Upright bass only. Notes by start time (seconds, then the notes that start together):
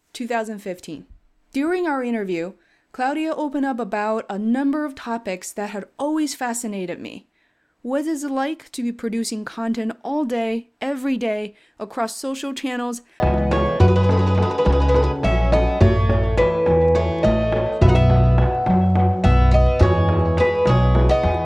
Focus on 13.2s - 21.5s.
13.23 C#2
13.80 F#2
14.66 C#2
15.24 A#1
15.81 A1
16.67 E2
17.24 A1
17.81 B1
18.67 F#2
19.24 B1
19.80 E2
20.67 B1
21.24 E2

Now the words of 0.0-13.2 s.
2015. During our interview, Claudia opened up about a number of topics that had always fascinated me. What is it like to be producing content all day, every day, across social channels,